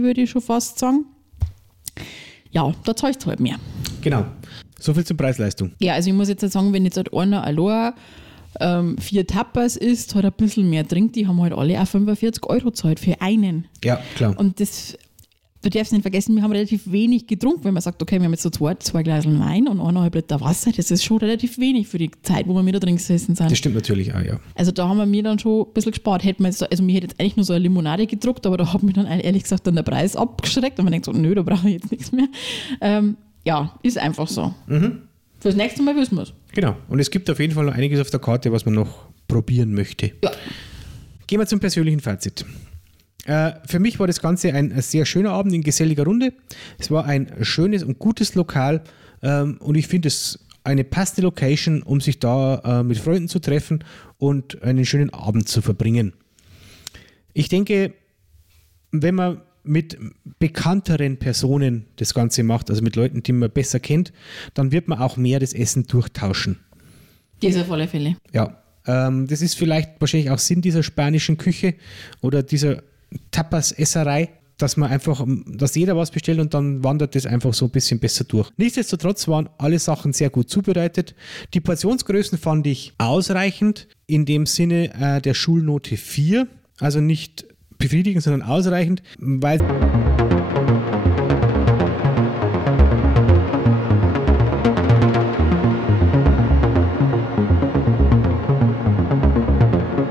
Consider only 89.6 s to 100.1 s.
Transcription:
89.69 89.78 C#3 medium
89.81 89.85 C#2 loud
89.94 89.97 A#2 medium
90.06 90.15 C#2 medium
90.19 90.22 A#2 loud
90.31 90.40 F2 loud
90.56 90.64 C#3 medium
90.68 90.74 A#2 medium
90.93 90.99 G#2 medium
91.05 91.09 F2 medium
91.18 91.26 C#3 medium
91.30 91.34 C#2 loud
91.42 91.46 A#2 medium
91.55 91.64 C#2 medium
91.67 91.71 A#2 loud
91.80 91.88 F2 medium
92.05 92.13 C#3 medium
92.17 92.23 A#2 medium
92.42 92.48 G#2 medium
92.54 92.58 F2 medium
92.66 92.75 C#3 medium
92.79 92.82 C#2 loud
92.91 92.95 A#2 medium
93.04 93.12 C#2 medium
93.16 93.19 A#2 loud
93.28 93.37 F2 loud
93.53 93.62 C#3 medium
93.66 93.71 A#2 medium
93.90 93.96 G#2 medium
94.03 94.06 F2 medium
94.15 94.24 C#3 medium
94.27 94.31 C#2 loud
94.40 94.43 A#2 medium
94.52 94.61 C#2 medium
94.65 94.68 A#2 loud
94.77 94.86 F2 loud
94.89 94.98 A#2 loud
95.02 95.08 A#2 loud
95.14 95.20 A#2 loud
95.39 95.48 D#2 medium
95.51 95.55 F3 medium
95.64 95.70 A#2 medium
95.89 95.95 G#2 medium
96.01 96.05 F2 medium
96.14 96.22 C#3 medium
96.26 96.29 C#2 loud
96.38 96.42 A#2 medium
96.51 96.59 C#2 medium
96.63 96.67 A#2 loud
96.75 96.84 F2 loud
97.00 97.09 C#3 medium
97.13 97.19 A#2 medium
97.37 97.43 G#2 medium
97.50 97.53 F2 medium
97.62 97.71 C#3 medium
97.75 97.78 C#2 loud
97.87 97.90 A#2 medium
97.99 98.08 C#2 medium
98.12 98.15 A#2 loud
98.24 98.33 F2 loud
98.49 98.58 C#3 medium
98.61 98.67 A#2 medium
98.86 98.92 G#2 medium
98.98 99.02 F2 medium
99.11 99.20 C#3 medium
99.23 99.27 C#2 loud
99.36 99.39 A#2 medium
99.48 99.57 C#2 medium
99.61 99.64 A#2 loud
99.73 99.82 F2 loud
99.98 100.07 C#3 medium

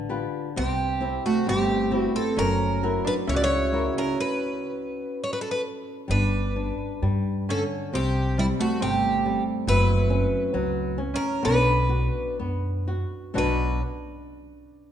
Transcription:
0.00 0.24 A1 medium
0.00 0.54 D3 medium
0.00 0.12 A3 medium
0.00 1.48 D4 medium
0.00 0.57 B4 medium
0.09 0.47 F4 soft
0.09 0.47 G4 soft
0.09 0.48 B4 soft
0.56 1.17 C2 medium
0.56 1.45 C3 medium
0.56 1.48 C4 medium
0.56 1.25 G4 medium
1.01 1.73 C4 soft
1.01 1.74 E4 soft
1.01 1.74 G4 soft
1.26 4.59 A3 medium
1.26 1.47 F#4 medium
1.47 2.06 G1 medium
1.47 2.34 G3 medium
1.47 1.93 C4 medium
1.47 1.97 G4 medium
1.91 2.15 B3 medium
1.91 2.28 C4 soft
1.91 2.28 E4 soft
1.91 2.28 G4 medium
1.97 2.15 F#4 medium
2.15 2.43 C4 medium
2.15 2.38 A4 medium
2.37 2.96 F#1 medium
2.37 3.25 F#3 medium
2.37 3.11 C#4 medium
2.37 3.07 A#4 loud
2.83 3.55 E4 soft
2.83 3.55 F#4 soft
2.83 3.56 A#4 medium
3.05 3.11 D4 medium
3.05 3.13 B4 medium
3.27 3.87 C#2 medium
3.27 4.16 C#3 medium
3.27 3.42 E4 medium
3.27 3.35 C#5 medium
3.34 5.78 F#4 medium
3.34 3.42 D5 medium
3.42 6.03 E4 medium
3.42 3.93 C#5 loud
3.73 4.09 E4 soft
3.73 4.10 F#4 soft
3.73 4.10 A#4 soft
3.97 6.17 C#4 medium
3.97 4.18 A#4 medium
4.20 5.21 B4 medium
5.24 5.32 C#5 medium
5.33 5.41 B4 medium
5.41 5.51 A4 medium
5.51 5.61 B4 medium
6.08 6.70 G1 medium
6.08 7.01 G3 medium
6.08 7.55 D4 medium
6.08 7.50 B4 medium
6.56 7.01 D4 soft
7.02 7.61 G2 medium
7.02 7.47 G3 medium
7.49 7.92 D3 soft
7.49 7.61 C#4 medium
7.49 7.62 A4 medium
7.93 8.50 C2 loud
7.93 8.80 C3 medium
7.93 8.80 C4 medium
7.93 8.39 G4 medium
8.38 8.44 G3 medium
8.38 8.80 G3 soft
8.38 8.45 E4 medium
8.59 11.92 A3 medium
8.59 8.82 F#4 medium
8.80 9.37 G1 medium
8.80 9.24 C3 medium
8.80 11.20 C4 medium
8.80 9.43 G4 medium
9.26 9.67 G3 medium
9.67 10.24 F#1 loud
9.67 10.53 F#3 medium
9.67 12.30 E4 medium
9.67 10.96 B4 loud
10.10 10.53 C#4 medium
10.54 11.13 C#2 medium
10.54 10.98 F#3 medium
10.98 11.42 C#4 medium
11.14 11.50 C#4 medium
11.14 11.43 A#4 medium
11.43 12.07 B1 loud
11.43 12.38 B3 medium
11.43 12.36 D4 medium
11.43 12.36 B4 medium
11.89 12.37 F#4 medium
12.40 13.03 F#2 medium
12.40 12.87 B3 medium
12.88 13.35 F#4 soft
13.34 13.80 B1 medium
13.34 13.79 B2 medium
13.34 13.79 F#3 soft
13.34 13.80 B3 soft
13.34 13.80 D4 medium
13.34 13.80 D4 soft
13.34 13.80 F#4 medium
13.38 13.81 B4 medium

